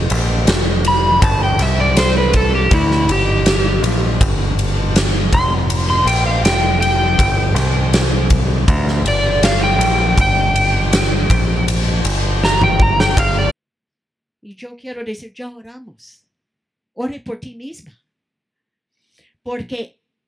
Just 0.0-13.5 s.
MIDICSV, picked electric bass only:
0, 0, Header, 1, 2, 480
1, 0, Start_track
1, 0, Tempo, 745342
1, 787, Time_signature, 4, 2, 24, 8
1, 8704, End_track
2, 0, Start_track
2, 0, Title_t, "Picked electric bass"
2, 0, Program_c, 0, 34
2, 72, Note_on_c, 0, 34, 95
2, 293, Note_off_c, 0, 34, 0
2, 304, Note_on_c, 0, 29, 73
2, 760, Note_off_c, 0, 29, 0
2, 786, Note_on_c, 0, 31, 91
2, 1010, Note_off_c, 0, 31, 0
2, 1020, Note_on_c, 0, 36, 91
2, 1718, Note_off_c, 0, 36, 0
2, 1745, Note_on_c, 0, 38, 86
2, 1969, Note_off_c, 0, 38, 0
2, 1988, Note_on_c, 0, 31, 87
2, 2442, Note_off_c, 0, 31, 0
2, 2464, Note_on_c, 0, 34, 91
2, 2689, Note_off_c, 0, 34, 0
2, 2710, Note_on_c, 0, 31, 88
2, 3404, Note_off_c, 0, 31, 0
2, 3432, Note_on_c, 0, 29, 89
2, 3885, Note_off_c, 0, 29, 0
2, 3899, Note_on_c, 0, 34, 87
2, 4127, Note_off_c, 0, 34, 0
2, 4146, Note_on_c, 0, 29, 86
2, 4602, Note_off_c, 0, 29, 0
2, 4625, Note_on_c, 0, 31, 101
2, 4851, Note_off_c, 0, 31, 0
2, 4859, Note_on_c, 0, 36, 91
2, 5559, Note_off_c, 0, 36, 0
2, 5589, Note_on_c, 0, 38, 105
2, 5813, Note_off_c, 0, 38, 0
2, 5821, Note_on_c, 0, 31, 87
2, 6280, Note_off_c, 0, 31, 0
2, 6300, Note_on_c, 0, 34, 94
2, 6528, Note_off_c, 0, 34, 0
2, 6551, Note_on_c, 0, 31, 89
2, 7246, Note_off_c, 0, 31, 0
2, 7278, Note_on_c, 0, 34, 84
2, 7730, Note_off_c, 0, 34, 0
2, 7757, Note_on_c, 0, 31, 89
2, 8450, Note_off_c, 0, 31, 0
2, 8482, Note_on_c, 0, 31, 91
2, 8701, Note_off_c, 0, 31, 0
2, 8704, End_track
0, 0, End_of_file